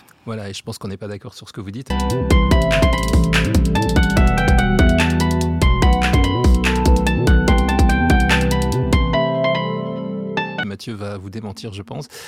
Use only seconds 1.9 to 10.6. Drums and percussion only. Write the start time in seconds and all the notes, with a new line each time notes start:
2.00 closed hi-hat
2.10 closed hi-hat
2.31 kick, closed hi-hat
2.51 kick, closed hi-hat
2.62 closed hi-hat
2.72 clap, closed hi-hat
2.82 kick, closed hi-hat
2.93 closed hi-hat
2.98 closed hi-hat
3.03 closed hi-hat
3.08 closed hi-hat
3.13 kick, open hi-hat
3.24 closed hi-hat
3.34 clap, closed hi-hat
3.45 closed hi-hat
3.55 kick, closed hi-hat
3.65 closed hi-hat
3.75 closed hi-hat
3.82 closed hi-hat
3.89 closed hi-hat
3.96 kick, closed hi-hat
4.03 closed hi-hat
4.10 closed hi-hat
4.17 kick, closed hi-hat
4.27 closed hi-hat
4.38 closed hi-hat
4.48 kick, closed hi-hat
4.59 closed hi-hat
4.79 kick, closed hi-hat
4.89 closed hi-hat
5.00 clap, closed hi-hat
5.10 closed hi-hat
5.20 closed hi-hat
5.31 closed hi-hat
5.41 closed hi-hat
5.62 kick, closed hi-hat
5.82 kick, closed hi-hat
5.93 closed hi-hat
6.03 clap, closed hi-hat
6.13 kick, closed hi-hat
6.24 closed hi-hat
6.44 kick, open hi-hat
6.55 closed hi-hat
6.65 clap, closed hi-hat
6.76 closed hi-hat
6.86 kick, closed hi-hat
6.96 closed hi-hat
7.07 closed hi-hat
7.27 kick, closed hi-hat
7.48 kick, closed hi-hat
7.58 closed hi-hat
7.69 closed hi-hat
7.79 kick, closed hi-hat
7.90 closed hi-hat
8.10 kick, closed hi-hat
8.20 closed hi-hat
8.31 clap, closed hi-hat
8.41 closed hi-hat
8.51 closed hi-hat
8.62 closed hi-hat
8.72 closed hi-hat
8.93 kick, closed hi-hat